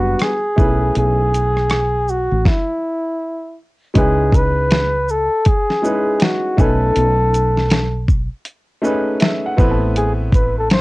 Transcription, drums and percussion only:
0.20 cross-stick loud
0.20 closed hi-hat medium
0.58 kick loud
0.58 shaker soft
0.95 closed hi-hat medium
1.34 closed hi-hat medium
1.34 shaker soft
1.57 cross-stick soft
1.70 cross-stick loud
1.70 closed hi-hat medium
2.09 shaker soft
2.46 kick loud
2.46 snare medium
3.95 kick medium
3.95 closed hi-hat medium
4.32 kick medium
4.32 closed hi-hat medium
4.32 shaker medium
4.70 snare loud
4.70 closed hi-hat medium
5.09 shaker medium
5.45 kick medium
5.45 closed hi-hat medium
5.70 snare soft
5.85 shaker medium
6.20 snare loud
6.20 closed hi-hat medium
6.58 kick loud
6.58 shaker medium
6.96 closed hi-hat medium
7.34 closed hi-hat medium
7.34 shaker medium
7.57 snare soft
7.70 snare loud
7.70 closed hi-hat medium
8.08 kick medium
8.08 shaker medium
8.45 closed hi-hat medium
8.84 shaker medium
9.20 snare loud
9.20 closed hi-hat medium
9.58 kick loud
9.58 shaker medium
9.96 closed hi-hat medium
10.32 kick medium
10.32 closed hi-hat medium
10.32 shaker soft
10.70 snare loud
10.70 closed hi-hat medium

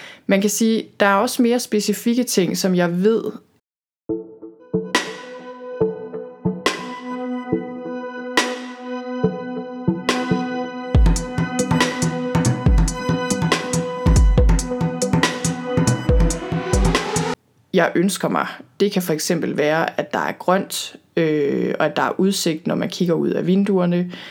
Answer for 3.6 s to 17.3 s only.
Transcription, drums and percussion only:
4.95 snare loud
6.66 snare loud
8.37 snare loud
10.09 snare loud
10.95 kick loud
11.06 high conga medium
11.16 closed hi-hat medium
11.38 high conga medium
11.59 closed hi-hat medium
11.71 high conga medium
11.81 snare loud
12.02 closed hi-hat medium
12.02 high conga medium
12.35 high conga medium
12.45 closed hi-hat medium
12.45 low conga medium
12.66 kick loud
12.78 high conga medium
12.88 closed hi-hat medium
13.09 high conga medium
13.30 closed hi-hat medium
13.42 high conga medium
13.52 snare loud
13.73 closed hi-hat medium
13.73 high conga medium
14.06 kick medium
14.06 high conga medium
14.16 kick loud
14.16 closed hi-hat medium
14.38 kick loud
14.49 high conga medium
14.59 closed hi-hat medium
14.81 high conga medium
15.02 closed hi-hat medium
15.13 high conga medium
15.23 snare loud
15.45 closed hi-hat medium
15.45 high conga medium
15.77 high conga medium
15.87 closed hi-hat medium
15.87 low conga medium
16.09 kick loud
16.20 high conga medium
16.30 closed hi-hat medium
16.52 high conga medium
16.73 kick medium
16.73 closed hi-hat medium
16.85 closed hi-hat soft
16.85 high conga medium
16.95 snare loud
17.16 closed hi-hat medium
17.16 high conga medium

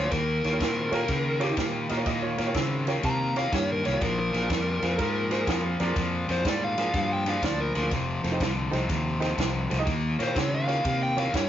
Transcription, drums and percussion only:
0.12 kick medium
0.12 snare soft
0.12 ride medium
0.44 snare soft
0.44 ride medium
0.60 kick medium
0.60 snare loud
0.60 ride medium
0.93 snare soft
0.93 ride medium
1.08 kick medium
1.08 snare soft
1.08 ride medium
1.41 snare soft
1.41 ride medium
1.57 kick medium
1.57 snare loud
1.57 ride medium
1.89 snare soft
1.89 ride medium
2.06 kick medium
2.06 snare soft
2.06 ride medium
2.38 snare soft
2.38 ride medium
2.54 kick medium
2.54 snare loud
2.54 ride medium
2.87 snare soft
2.87 ride medium
3.03 kick medium
3.03 snare soft
3.03 ride medium
3.36 snare soft
3.36 ride medium
3.52 kick medium
3.52 snare medium
3.52 ride medium
3.85 snare soft
3.85 ride medium
4.01 kick medium
4.01 snare soft
4.01 ride medium
4.34 snare soft
4.34 ride medium
4.50 kick medium
4.50 snare medium
4.50 ride medium
4.83 snare soft
4.83 ride medium
4.99 kick medium
4.99 snare soft
4.99 ride medium
5.31 snare soft
5.31 ride medium
5.47 kick medium
5.47 snare loud
5.47 ride medium
5.80 snare soft
5.80 ride medium
5.96 kick medium
5.96 snare soft
5.96 ride medium
6.29 snare soft
6.29 ride medium
6.45 kick medium
6.45 snare medium
6.45 ride medium
6.78 snare soft
6.78 ride medium
6.94 kick medium
6.94 snare soft
6.94 ride medium
7.26 snare soft
7.26 ride medium
7.43 kick medium
7.43 snare loud
7.43 ride medium
7.75 snare soft
7.75 ride medium
7.91 kick medium
7.91 snare soft
7.91 ride medium
8.24 snare soft
8.24 ride medium
8.40 kick medium
8.40 snare medium
8.40 ride medium
8.73 snare soft
8.73 ride medium
8.89 kick medium
8.89 snare soft
8.89 ride medium
9.22 snare soft
9.22 ride soft
9.38 kick medium
9.38 snare loud
9.38 ride medium
9.71 snare soft
9.71 ride medium
9.87 kick medium
9.87 snare soft
9.87 ride medium
10.20 snare soft
10.20 ride medium
10.36 kick medium
10.36 snare loud
10.36 ride medium
10.69 snare soft
10.69 ride medium
10.85 kick medium
10.85 snare soft
10.85 ride medium
11.18 snare soft
11.18 ride medium
11.34 kick medium
11.34 snare loud
11.34 ride medium

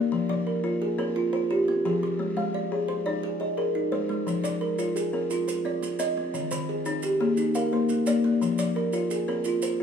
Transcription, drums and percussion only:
4.28 maracas medium
4.45 maracas medium
4.79 maracas medium
4.96 maracas medium
5.30 maracas medium
5.48 maracas medium
5.83 maracas medium
5.99 maracas medium
6.34 maracas medium
6.51 maracas medium
6.85 maracas medium
7.02 maracas medium
7.37 maracas medium
7.55 maracas medium
7.89 maracas medium
8.06 maracas medium
8.42 maracas medium
8.58 maracas medium
8.93 maracas medium
9.11 maracas medium
9.44 maracas medium
9.62 maracas medium

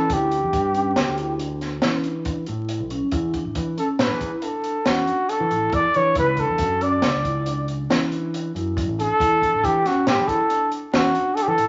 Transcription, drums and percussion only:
0.10 kick loud
0.10 closed hi-hat medium
0.31 closed hi-hat medium
0.53 kick medium
0.53 closed hi-hat medium
0.74 closed hi-hat medium
0.96 snare medium
0.96 closed hi-hat medium
1.18 closed hi-hat medium
1.39 closed hi-hat medium
1.61 snare soft
1.61 closed hi-hat soft
1.82 snare loud
1.82 closed hi-hat medium
2.04 closed hi-hat soft
2.25 kick medium
2.25 closed hi-hat medium
2.46 closed hi-hat soft
2.69 closed hi-hat medium
2.90 closed hi-hat medium
3.11 kick loud
3.11 closed hi-hat medium
3.34 kick medium
3.34 closed hi-hat medium
3.55 kick medium
3.55 closed hi-hat medium
3.78 closed hi-hat medium
3.99 snare loud
3.99 closed hi-hat medium
4.21 kick medium
4.21 closed hi-hat medium
4.42 closed hi-hat medium
4.64 closed hi-hat medium
4.86 snare medium
4.86 closed hi-hat medium
5.07 closed hi-hat medium
5.29 closed hi-hat medium
5.51 closed hi-hat soft
5.72 kick medium
5.72 closed hi-hat medium
5.94 closed hi-hat medium
6.15 kick loud
6.15 closed hi-hat medium
6.37 kick medium
6.37 closed hi-hat medium
6.58 kick medium
6.58 closed hi-hat medium
6.81 closed hi-hat medium
7.02 snare medium
7.02 closed hi-hat medium
7.24 kick medium
7.24 closed hi-hat medium
7.46 closed hi-hat medium
7.68 closed hi-hat medium
7.90 snare loud
7.90 closed hi-hat medium
8.12 closed hi-hat medium
8.34 closed hi-hat medium
8.56 closed hi-hat medium
8.77 kick medium
8.77 closed hi-hat medium
9.00 closed hi-hat medium
9.20 kick loud
9.20 closed hi-hat medium
9.42 kick medium
9.42 closed hi-hat medium
9.64 kick medium
9.64 closed hi-hat medium
9.86 snare soft
9.86 closed hi-hat medium
10.07 snare medium
10.07 closed hi-hat medium
10.28 kick medium
10.28 closed hi-hat medium
10.50 closed hi-hat medium
10.72 closed hi-hat medium
10.94 snare loud
10.94 closed hi-hat medium
11.15 closed hi-hat medium
11.37 closed hi-hat medium
11.58 closed hi-hat medium

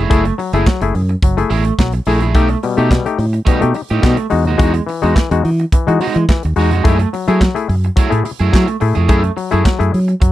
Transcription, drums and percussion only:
0.10 kick loud
0.10 closed hi-hat medium
0.25 closed hi-hat soft
0.39 open hi-hat medium
0.53 closed hi-hat soft
0.66 kick loud
0.66 snare loud
0.66 clap medium
0.66 closed hi-hat medium
0.81 closed hi-hat medium
0.95 open hi-hat soft
1.09 closed hi-hat soft
1.23 kick loud
1.23 closed hi-hat medium
1.38 closed hi-hat soft
1.50 open hi-hat medium
1.65 closed hi-hat soft
1.79 kick loud
1.79 snare loud
1.79 clap medium
1.79 closed hi-hat soft
1.92 closed hi-hat medium
2.06 open hi-hat medium
2.20 closed hi-hat soft
2.35 kick loud
2.35 closed hi-hat medium
2.49 closed hi-hat soft
2.63 open hi-hat medium
2.78 closed hi-hat soft
2.91 kick loud
2.91 snare loud
2.91 clap medium
2.91 closed hi-hat medium
3.06 closed hi-hat medium
3.19 open hi-hat medium
3.34 closed hi-hat soft
3.47 kick loud
3.47 closed hi-hat medium
3.62 closed hi-hat soft
3.74 open hi-hat medium
3.89 closed hi-hat soft
4.03 kick medium
4.03 snare medium
4.03 clap medium
4.03 closed hi-hat medium
4.17 closed hi-hat medium
4.30 open hi-hat medium
4.45 closed hi-hat soft
4.59 kick loud
4.59 closed hi-hat medium
4.74 closed hi-hat soft
4.89 open hi-hat medium
5.03 closed hi-hat soft
5.16 kick medium
5.16 snare loud
5.16 clap medium
5.16 closed hi-hat medium
5.31 closed hi-hat medium
5.45 open hi-hat medium
5.59 closed hi-hat soft
5.72 kick loud
5.72 closed hi-hat medium
5.88 closed hi-hat soft
6.01 open hi-hat medium
6.14 closed hi-hat soft
6.29 kick loud
6.29 snare medium
6.29 clap medium
6.29 closed hi-hat soft
6.43 closed hi-hat soft
6.56 open hi-hat medium
6.71 closed hi-hat soft
6.85 kick loud
6.85 closed hi-hat medium
6.99 closed hi-hat soft
7.14 open hi-hat medium
7.28 closed hi-hat soft
7.41 kick medium
7.41 snare loud
7.41 clap medium
7.41 closed hi-hat medium
7.56 closed hi-hat medium
7.70 open hi-hat medium
7.84 closed hi-hat soft
7.97 kick loud
7.97 closed hi-hat medium
8.12 closed hi-hat soft
8.25 open hi-hat medium
8.39 closed hi-hat soft
8.53 kick loud
8.53 snare loud
8.53 clap medium
8.53 closed hi-hat medium
8.68 closed hi-hat medium
8.81 open hi-hat medium
8.95 closed hi-hat soft
9.09 kick loud
9.09 closed hi-hat medium
9.24 closed hi-hat soft
9.38 open hi-hat medium
9.52 closed hi-hat soft
9.65 kick loud
9.65 snare loud
9.65 clap medium
9.65 closed hi-hat medium
9.81 closed hi-hat medium
9.94 open hi-hat medium
10.09 closed hi-hat soft
10.22 kick loud
10.22 closed hi-hat medium

